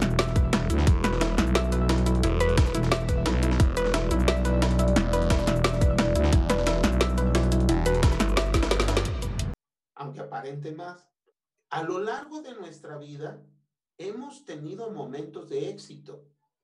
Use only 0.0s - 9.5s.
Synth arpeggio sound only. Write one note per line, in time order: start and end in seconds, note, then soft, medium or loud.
0.02 0.18 E4 medium
0.19 0.35 E5 loud
0.36 0.42 B4 medium
0.53 0.69 E4 medium
0.70 0.77 E4 medium
0.87 0.98 E4 medium
1.04 1.20 B4 loud
1.21 1.32 E4 medium
1.38 1.54 E4 medium
1.55 1.71 E5 loud
1.72 1.79 B4 medium
1.89 2.05 E4 medium
2.06 2.13 E4 medium
2.23 2.34 E4 medium
2.40 2.57 B4 loud
2.57 2.68 E4 medium
2.75 2.91 E4 medium
2.92 3.08 E5 loud
3.09 3.15 B4 medium
3.26 3.42 E4 medium
3.43 3.49 E4 medium
3.60 3.71 E4 medium
3.77 3.93 B4 loud
3.94 4.05 E5 medium
4.11 4.27 E4 medium
4.28 4.44 E5 loud
4.45 4.52 B4 medium
4.62 4.78 E4 medium
4.79 4.86 E4 medium
4.96 5.07 E4 medium
5.13 5.29 B4 loud
5.30 5.41 E5 medium
5.47 5.63 E4 medium
5.64 5.81 E5 loud
5.81 5.88 B4 medium
5.98 6.14 E4 medium
6.15 6.22 E4 medium
6.33 6.44 E4 medium
6.50 6.66 B4 loud
6.67 6.78 E5 medium
6.84 7.00 E4 medium
7.01 7.17 E5 loud
7.18 7.24 B4 medium
7.35 7.51 E4 medium
7.52 7.58 E4 medium
7.69 7.80 E4 medium
7.86 8.02 B4 loud
8.03 8.14 E5 medium
8.20 8.36 E4 medium
8.37 8.53 E5 loud
8.54 8.65 E4 loud
8.71 8.82 B4 medium
8.88 8.99 E4 medium
9.05 9.16 E4 medium
9.22 9.38 B4 loud
9.39 9.50 E5 medium